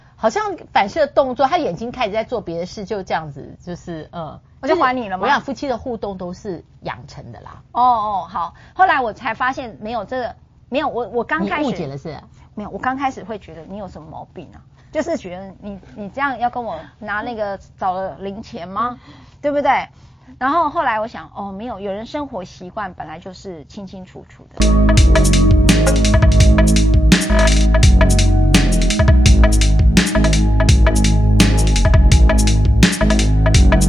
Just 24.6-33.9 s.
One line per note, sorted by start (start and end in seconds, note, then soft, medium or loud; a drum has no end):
24.60 24.96 G#1 loud
24.60 33.89 G#3 medium
24.60 33.89 D#4 medium
24.60 33.89 D#5 medium
24.60 26.38 C#6 medium
24.60 closed hi-hat medium
24.89 low woodblock medium
24.97 25.67 F#1 medium
24.97 kick loud
24.97 closed hi-hat medium
25.15 closed hi-hat soft
25.15 low woodblock medium
25.25 shaker medium
25.33 closed hi-hat medium
25.51 kick medium
25.69 26.39 G#1 loud
25.69 snare loud
25.69 closed hi-hat medium
25.69 shaker medium
25.87 low woodblock medium
25.87 shaker medium
25.96 closed hi-hat soft
26.05 closed hi-hat medium
26.14 kick medium
26.14 low woodblock medium
26.22 kick loud
26.22 low woodblock medium
26.32 closed hi-hat soft
26.40 27.10 G#1 loud
26.40 29.25 F#5 medium
26.40 kick loud
26.40 closed hi-hat medium
26.58 low woodblock medium
26.67 shaker medium
26.76 closed hi-hat medium
26.94 kick medium
27.12 snare loud
27.12 closed hi-hat medium
27.21 shaker medium
27.29 27.82 G#1 loud
27.29 low woodblock soft
27.32 low woodblock soft
27.35 low woodblock soft
27.37 closed hi-hat soft
27.37 low woodblock soft
27.39 low woodblock medium
27.41 low woodblock soft
27.43 low woodblock medium
27.45 closed hi-hat medium
27.45 low woodblock medium
27.52 closed hi-hat medium
27.56 closed hi-hat soft
27.61 closed hi-hat soft
27.74 low woodblock medium
27.83 28.58 F#1 medium
27.83 kick loud
27.83 closed hi-hat medium
28.01 low woodblock medium
28.10 shaker medium
28.19 closed hi-hat medium
28.55 28.89 F1 medium
28.55 snare loud
28.55 closed hi-hat medium
28.55 shaker medium
28.72 shaker medium
28.82 closed hi-hat soft
28.90 closed hi-hat medium
28.99 kick medium
28.99 low woodblock medium
29.08 kick loud
29.08 low woodblock medium
29.25 29.96 G#1 loud
29.25 32.10 G#5 medium
29.25 kick loud
29.25 closed hi-hat medium
29.44 low woodblock medium
29.53 shaker medium
29.61 closed hi-hat medium
29.79 kick medium
29.97 snare loud
29.97 closed hi-hat medium
30.06 shaker medium
30.15 30.67 G#1 loud
30.15 low woodblock medium
30.24 closed hi-hat soft
30.24 low woodblock medium
30.33 closed hi-hat medium
30.60 low woodblock medium
30.69 31.21 G#1 loud
30.69 kick loud
30.69 closed hi-hat medium
30.87 low woodblock medium
30.96 shaker medium
31.04 closed hi-hat medium
31.22 31.74 G#1 loud
31.40 snare loud
31.40 closed hi-hat medium
31.40 shaker medium
31.58 shaker medium
31.67 closed hi-hat soft
31.76 32.10 F#1 loud
31.76 closed hi-hat medium
31.85 kick medium
31.85 low woodblock medium
31.94 kick loud
31.94 low woodblock soft
32.12 32.82 G#1 medium
32.12 33.89 F#5 medium
32.12 kick loud
32.12 closed hi-hat medium
32.29 low woodblock medium
32.39 shaker medium
32.47 closed hi-hat medium
32.65 kick medium
32.83 snare loud
32.83 closed hi-hat medium
32.92 shaker medium
33.01 33.53 G#1 loud
33.01 low woodblock medium
33.10 closed hi-hat soft
33.10 low woodblock medium
33.19 closed hi-hat medium
33.46 low woodblock medium
33.54 33.89 F#1 loud
33.54 kick loud
33.54 closed hi-hat medium
33.72 low woodblock medium
33.81 shaker medium